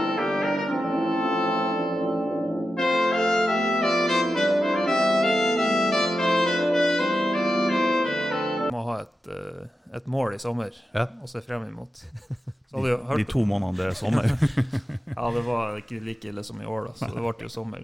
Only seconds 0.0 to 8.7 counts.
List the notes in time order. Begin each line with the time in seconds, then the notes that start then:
Already playing: G1 C4 E4 A4
0.17 G1 E3 A#3 D4 G4
0.43 E3 D4 A#4
0.56 D4 A#4
0.69 A1 F3 C4 A4
0.95 F3 E4
1.21 A1 F3 F4
1.47 F3 E4
1.73 A1 F3 D4
2.00 F3
2.26 A1 F3
2.52 F3
2.78 F2 A3 C4 F4 C5
3.13 A4 F5
3.30 A3
3.47 G4 E5
3.56 B3
3.82 F2 F3 F4 D5
4.09 E4 C5
4.35 G3 D4 B4
4.62 E4 C5
4.74 F4 D5
4.87 E2 G3 C4 G4 E5
5.22 A4 F5
5.40 A3 B3
5.57 G4 E5
5.66 G3 A3
5.92 F2 F3 F4 D5
6.19 E4 C5
6.45 D4 B4
6.72 D4 B4
6.99 E2 G3 C4 E4 C5
7.34 F4 D5
7.51 G3 B3
7.69 E4 C5
7.78 E3 A3
8.05 F2 D3 D4 B4
8.31 C4 A4
8.59 C3 D4 A4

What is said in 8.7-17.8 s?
må ha et, uh, et mål i sommer Ja. å se frem imot. Så hadde jeg De to månedene det er sommer. ja, det var ikke like ille som i år, da, så det ble jo sommer